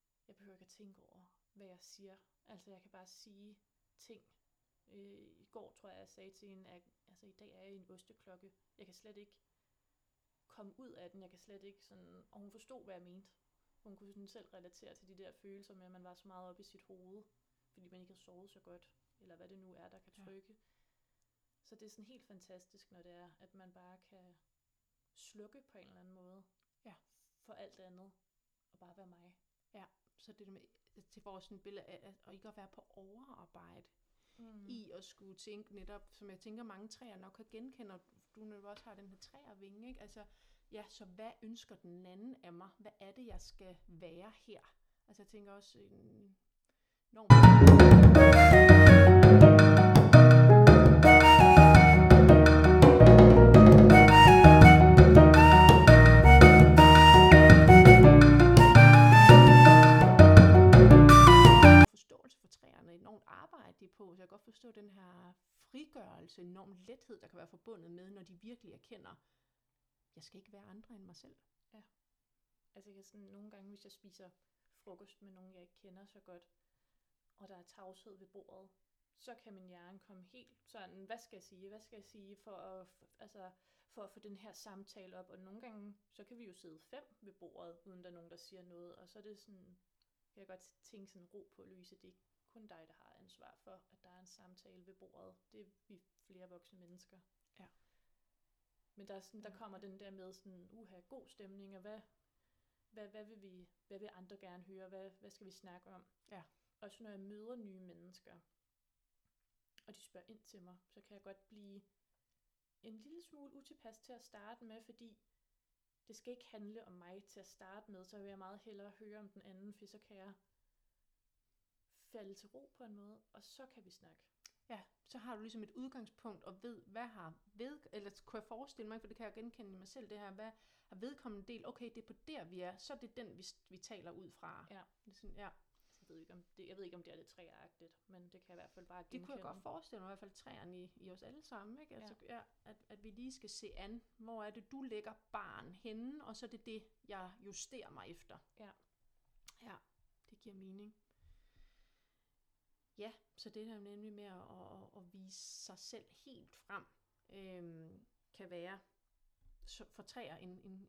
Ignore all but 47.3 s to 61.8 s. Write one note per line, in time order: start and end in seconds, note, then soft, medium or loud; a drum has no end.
47.30 47.59 A#2 loud
47.30 47.60 D3 medium
47.30 47.60 G#3 medium
47.30 47.60 C#4 medium
47.30 47.43 B5 loud
47.30 high conga medium
47.43 48.02 A#5 loud
47.43 low conga medium
47.43 high timbale medium
47.61 47.78 F2 medium
47.61 47.77 D3 medium
47.61 47.77 G#3 soft
47.61 47.78 C#4 medium
47.67 low conga medium
47.79 48.63 D#2 medium
47.79 high timbale medium
47.79 low timbale medium
47.91 low conga loud
48.03 low conga loud
48.15 48.45 D#3 medium
48.15 48.45 D#4 medium
48.15 48.33 C#5 medium
48.15 48.45 D#5 medium
48.15 high conga soft
48.15 high timbale medium
48.33 48.55 F5 medium
48.33 high conga soft
48.33 high timbale medium
48.51 48.66 F#3 medium
48.51 48.66 F#4 medium
48.51 48.90 D#5 medium
48.51 48.67 F#5 medium
48.51 high conga medium
48.51 low timbale medium
48.69 49.19 F#2 loud
48.69 48.99 D#3 medium
48.69 48.99 D#4 medium
48.69 48.99 D#5 medium
48.69 high timbale medium
48.87 49.06 C#5 medium
48.87 high conga soft
48.87 low conga medium
48.87 high timbale medium
49.05 49.35 F#3 medium
49.05 49.36 F#4 medium
49.05 49.36 F#5 medium
49.05 high conga soft
49.23 50.07 G#2 medium
49.23 high conga medium
49.23 high timbale medium
49.23 low timbale medium
49.41 49.71 D#3 medium
49.41 49.71 D#4 medium
49.41 49.71 D#5 medium
49.41 high conga medium
49.59 high conga soft
49.59 high timbale medium
49.77 50.07 F#3 medium
49.77 50.07 F#4 medium
49.77 50.07 F#5 medium
49.77 high conga soft
49.77 high timbale medium
49.95 high conga medium
49.95 low timbale medium
50.13 50.63 B2 loud
50.13 50.43 D#3 medium
50.13 50.43 D#4 medium
50.13 50.43 D#5 medium
50.13 high conga soft
50.13 high timbale medium
50.31 high conga soft
50.31 high timbale medium
50.49 50.64 G#3 medium
50.49 50.64 G#4 medium
50.49 50.64 G#5 medium
50.49 high conga soft
50.67 51.51 D#2 medium
50.67 50.96 D#4 medium
50.67 50.96 D#5 medium
50.67 50.97 D#6 medium
50.67 high conga medium
50.67 high timbale medium
50.67 low timbale medium
50.86 high conga medium
51.03 51.33 D#3 medium
51.03 51.33 D#4 medium
51.03 51.33 D#5 medium
51.03 51.21 F#5 medium
51.03 high conga soft
51.03 high timbale medium
51.20 51.42 A#5 loud
51.20 high conga soft
51.20 high timbale medium
51.39 51.54 F#3 medium
51.39 51.54 F#4 medium
51.39 51.54 F#5 medium
51.39 51.78 G#5 medium
51.39 high conga medium
51.39 low timbale medium
51.57 52.07 D#2 medium
51.57 51.86 D#3 medium
51.57 51.86 D#4 medium
51.57 51.87 D#5 medium
51.57 high timbale medium
51.74 51.93 F#5 medium
51.74 high conga soft
51.74 low conga medium
51.74 high timbale medium
51.93 52.22 F#3 medium
51.93 52.22 F#4 medium
51.93 52.22 F#5 medium
51.93 high conga soft
52.10 52.94 D#2 medium
52.10 high conga medium
52.10 high timbale medium
52.10 low timbale medium
52.29 52.58 D#3 medium
52.29 52.58 D#4 medium
52.29 52.58 D#5 medium
52.29 high conga medium
52.46 high conga soft
52.46 high timbale medium
52.64 52.94 F#3 medium
52.64 52.94 F#4 medium
52.64 52.94 F#5 medium
52.64 high conga soft
52.64 high timbale medium
52.82 high conga medium
52.82 high timbale medium
53.00 53.34 A#1 medium
53.00 53.30 D#3 medium
53.00 53.30 D#4 medium
53.00 53.30 D#5 medium
53.00 high conga soft
53.06 low timbale medium
53.18 high conga soft
53.18 low timbale medium
53.30 high timbale medium
53.36 53.53 A#1 medium
53.36 53.51 A#3 medium
53.36 53.51 A#4 medium
53.36 53.51 A#5 medium
53.36 high conga soft
53.54 54.38 G#1 medium
53.54 53.84 D#4 medium
53.54 53.84 D#5 medium
53.54 53.84 D#6 medium
53.54 high conga medium
53.54 low timbale medium
53.66 low timbale medium
53.72 high conga medium
53.78 low timbale medium
53.90 54.19 D#3 medium
53.90 54.20 D#4 medium
53.90 54.20 D#5 medium
53.90 54.08 F#5 medium
53.90 high conga soft
53.90 high timbale medium
54.08 54.29 A#5 loud
54.08 high conga soft
54.08 high timbale medium
54.25 54.41 F#3 medium
54.25 54.41 F#4 medium
54.25 54.41 F#5 medium
54.25 54.63 G#5 medium
54.25 high conga medium
54.25 low timbale medium
54.44 54.94 D#2 medium
54.44 54.73 D#3 medium
54.44 54.74 D#4 medium
54.44 54.74 D#5 medium
54.44 high timbale medium
54.61 54.74 F#5 medium
54.61 high conga soft
54.61 low conga medium
54.61 high timbale medium
54.80 55.10 F#3 medium
54.80 55.10 F#4 medium
54.80 55.10 F#5 medium
54.80 high conga soft
54.97 55.82 D#2 medium
54.97 high conga medium
54.97 high timbale medium
54.97 low timbale medium
55.15 55.46 D#3 medium
55.15 55.46 D#4 medium
55.15 55.46 D#5 medium
55.15 high conga medium
55.33 55.85 A#5 medium
55.33 high conga soft
55.33 high timbale medium
55.51 55.81 F#3 medium
55.51 55.82 F#4 medium
55.51 55.82 F#5 medium
55.51 high conga soft
55.51 high timbale medium
55.69 high conga medium
55.69 low timbale medium
55.87 56.21 A#1 loud
55.87 56.17 D#3 medium
55.87 56.17 D#4 medium
55.87 56.17 D#5 medium
55.87 56.22 D#5 medium
55.87 high conga soft
55.87 high timbale loud
56.05 high conga soft
56.05 high timbale medium
56.23 56.40 C#2 medium
56.23 56.38 A#3 medium
56.23 56.39 A#4 medium
56.23 56.40 F#5 medium
56.23 56.39 A#5 medium
56.23 high conga soft
56.41 57.25 D#2 medium
56.41 56.71 D#4 medium
56.41 56.71 D#5 medium
56.41 56.58 F#5 medium
56.41 56.71 D#6 medium
56.41 high conga medium
56.41 high timbale loud
56.41 low timbale medium
56.59 high conga medium
56.77 57.07 D#3 medium
56.77 57.07 D#4 medium
56.77 57.08 D#5 medium
56.77 57.33 A#5 loud
56.77 high conga soft
56.77 high timbale medium
56.95 high conga soft
56.95 high timbale medium
57.14 57.28 F#3 medium
57.14 57.28 F#4 medium
57.14 57.29 F#5 medium
57.14 high conga medium
57.14 low timbale medium
57.31 57.82 D#2 medium
57.31 57.61 D#3 medium
57.31 57.62 D#4 medium
57.31 57.67 D#5 medium
57.31 57.62 D#5 medium
57.31 high timbale medium
57.50 high conga soft
57.50 low conga medium
57.50 high timbale medium
57.67 57.97 F#3 medium
57.67 57.97 F#4 medium
57.67 57.84 F#5 medium
57.67 57.98 F#5 medium
57.67 high conga soft
57.67 low conga medium
57.85 58.70 A#1 medium
57.85 57.97 F#5 medium
57.85 high conga medium
57.85 high timbale medium
57.85 low timbale medium
58.03 58.33 D3 medium
58.03 58.33 D4 medium
58.03 58.34 D5 medium
58.03 high conga medium
58.21 high timbale medium
58.39 58.69 F3 medium
58.39 58.69 F4 medium
58.39 58.69 F5 medium
58.39 high conga soft
58.39 high timbale medium
58.57 58.75 A#5 medium
58.57 high conga medium
58.57 low timbale medium
58.75 59.25 A#2 loud
58.75 59.05 D3 medium
58.75 59.05 D4 medium
58.75 59.05 D5 medium
58.75 58.96 G5 medium
58.75 high conga soft
58.75 high timbale medium
58.93 59.14 G#5 medium
58.93 high conga soft
58.93 high timbale medium
59.11 59.26 G#3 medium
59.11 59.27 G#4 medium
59.11 59.27 G#5 medium
59.11 59.32 A5 loud
59.11 high conga soft
59.29 60.13 B2 medium
59.29 59.59 D4 medium
59.29 59.60 D5 medium
59.29 59.49 A#5 medium
59.29 59.60 D6 medium
59.29 high conga medium
59.29 high timbale medium
59.29 low timbale medium
59.47 60.01 A5 loud
59.47 high conga medium
59.65 59.95 D#3 medium
59.65 59.95 D#4 medium
59.65 59.95 D#5 medium
59.65 high conga soft
59.65 high timbale medium
59.83 high conga soft
59.83 high timbale medium
60.01 60.16 F#3 medium
60.01 60.16 F#4 medium
60.01 60.16 F#5 medium
60.01 high conga soft
60.01 low timbale medium
60.19 60.69 F#2 loud
60.19 60.48 D#3 medium
60.19 60.49 D#4 medium
60.19 60.49 D#5 medium
60.19 high timbale medium
60.37 high conga soft
60.37 low conga medium
60.37 high timbale medium
60.54 60.84 F#3 medium
60.54 60.84 F#4 medium
60.54 60.84 F#5 medium
60.54 high conga soft
60.72 61.57 A#1 medium
60.72 high conga medium
60.72 high timbale medium
60.72 low timbale medium
60.90 61.20 D3 medium
60.90 61.20 D4 medium
60.90 61.20 D5 medium
60.90 high conga medium
61.09 61.29 D6 loud
61.09 high conga soft
61.09 high timbale medium
61.27 61.56 F3 medium
61.27 61.56 F4 medium
61.27 61.57 F5 medium
61.27 61.48 B5 loud
61.27 high conga soft
61.27 high timbale medium
61.45 61.66 A#5 medium
61.45 high conga medium
61.45 low timbale medium
61.62 61.85 F2 loud
61.62 61.85 D3 medium
61.62 61.85 D4 medium
61.62 61.85 D5 medium
61.62 61.85 G5 medium
61.62 high conga soft
61.62 high timbale medium
61.81 high conga soft
61.81 high timbale medium